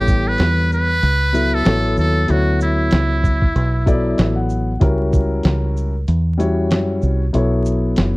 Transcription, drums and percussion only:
0.07 kick, shaker
0.38 snare, closed hi-hat
0.72 shaker
1.03 closed hi-hat
1.35 closed hi-hat, shaker
1.65 snare, closed hi-hat
1.97 shaker
2.28 closed hi-hat
2.60 shaker
2.91 snare, closed hi-hat
3.24 kick, shaker
3.42 kick
3.56 closed hi-hat
3.87 kick, closed hi-hat, shaker
4.18 snare, closed hi-hat
4.50 shaker
4.81 kick, closed hi-hat
5.13 kick, shaker
5.43 snare, closed hi-hat
5.77 shaker
6.08 closed hi-hat
6.40 closed hi-hat, shaker
6.71 snare, closed hi-hat
7.02 shaker
7.34 closed hi-hat
7.65 shaker
7.96 snare, closed hi-hat

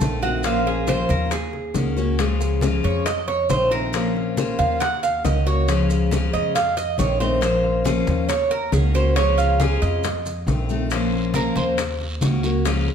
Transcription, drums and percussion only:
0.01 high bongo, low bongo, high conga, maracas
0.22 high bongo, high conga, maracas
0.43 high bongo, high conga, maracas
0.66 high bongo, high conga
0.87 high bongo, high conga, maracas
1.09 high conga, maracas
1.31 high bongo, high conga, maracas
1.53 high bongo, high conga
1.74 high bongo, low bongo, high conga, maracas
1.97 high bongo, high conga, maracas
2.19 high bongo, high conga, maracas
2.40 high bongo, high conga, maracas
2.61 high bongo, high conga, maracas
2.84 high conga, maracas
3.05 high bongo, high conga, maracas
3.28 high bongo, high conga
3.49 high bongo, low bongo, high conga, maracas
3.72 high bongo, high conga, maracas
3.93 high bongo, high conga, maracas
4.15 high bongo, high conga
4.37 high bongo, high conga, maracas
4.59 high conga, maracas
4.81 high bongo, high conga, maracas
5.03 high bongo, high conga, maracas
5.25 high bongo, low bongo, high conga, maracas
5.46 high bongo, high conga, maracas
5.68 high bongo, high conga, maracas
5.90 high bongo, high conga, maracas
6.11 high bongo, high conga, maracas
6.33 high conga, maracas
6.55 high bongo, high conga, maracas
6.77 high bongo, high conga, maracas
6.98 high bongo, low bongo, high conga, maracas
7.20 high bongo, high conga, maracas
7.42 high bongo, high conga, maracas
7.64 high bongo, high conga
7.85 high bongo, high conga, maracas
8.07 high conga, maracas
8.29 high bongo, high conga, maracas
8.50 high bongo, high conga
8.72 high bongo, low bongo, high conga, maracas
8.94 high bongo, high conga, maracas
9.16 high bongo, high conga, maracas
9.39 high bongo, high conga, maracas
9.60 high bongo, high conga, maracas
9.82 high conga, maracas
10.03 high bongo, high conga, maracas
10.25 high bongo, high conga, maracas
10.47 high bongo, low bongo, high conga, maracas
10.69 high bongo, high conga, maracas
10.90 high bongo, high conga, long guiro, maracas
11.13 high bongo, high conga
11.34 high bongo, high conga, short guiro, maracas
11.56 high conga, short guiro, maracas
11.77 high bongo, high conga, long guiro, maracas
11.99 high bongo, high conga
12.21 high bongo, low bongo, high conga, short guiro, maracas
12.42 high bongo, high conga, short guiro, maracas
12.64 high bongo, high conga, long guiro, maracas
12.87 high bongo, high conga

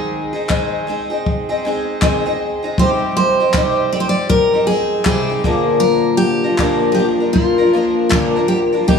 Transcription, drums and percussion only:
0.49 kick, clap
1.26 kick
2.02 kick, clap
2.78 kick
3.54 kick, clap
4.30 kick
5.05 kick, clap
5.44 kick
6.58 kick, clap
7.36 kick
8.11 kick, clap
8.89 kick

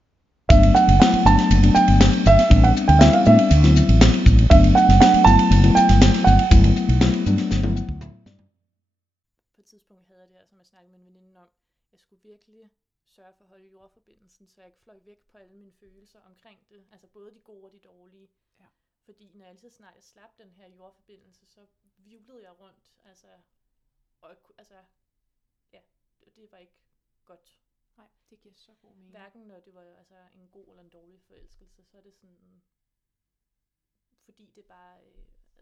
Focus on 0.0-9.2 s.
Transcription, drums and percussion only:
0.50 kick, hi-hat pedal, ride
0.63 ride
0.75 hi-hat pedal
0.89 ride
1.02 snare, hi-hat pedal, ride
1.14 ride
1.26 hi-hat pedal
1.39 snare, ride
1.51 hi-hat pedal, ride
1.63 ride
1.75 hi-hat pedal
1.88 ride
2.01 snare, hi-hat pedal, ride
2.13 ride
2.26 hi-hat pedal
2.39 snare, ride
2.51 kick, hi-hat pedal, ride
2.64 ride
2.77 hi-hat pedal
2.89 ride
3.01 snare, hi-hat pedal, ride
3.13 ride
3.25 hi-hat pedal
3.39 ride
3.51 hi-hat pedal, ride
3.64 snare, ride
3.76 hi-hat pedal
3.89 ride
4.01 snare, hi-hat pedal, ride
4.14 ride
4.26 kick, hi-hat pedal
4.39 ride
4.51 kick, hi-hat pedal, ride
4.64 ride
4.76 hi-hat pedal
4.90 snare, ride
5.01 snare, hi-hat pedal, ride
5.14 ride
5.26 hi-hat pedal
5.39 ride
5.51 hi-hat pedal, ride
5.64 ride
5.76 hi-hat pedal
5.89 snare, ride
6.02 snare, hi-hat pedal, ride
6.14 snare, ride
6.27 hi-hat pedal
6.39 ride
6.51 kick, hi-hat pedal, ride
6.64 ride
6.76 hi-hat pedal
6.89 ride
7.01 snare, hi-hat pedal, ride
7.14 ride
7.26 hi-hat pedal
7.38 snare, ride
7.51 snare, hi-hat pedal
7.63 high tom
7.76 hi-hat pedal
7.89 kick
8.01 hi-hat pedal, mid tom
8.26 snare, hi-hat pedal
8.39 floor tom

